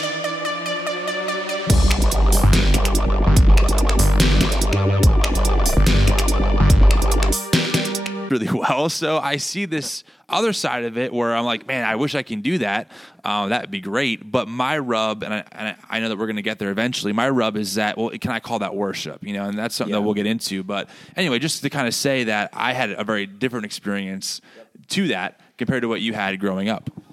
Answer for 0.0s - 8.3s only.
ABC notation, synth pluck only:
X:1
M:4/4
L:1/8
Q:"Swing 16ths" 1/4=144
K:Gm
V:1 name="Synth pluck"
d d d d d d d d | z8 | z8 | z8 |
z8 |]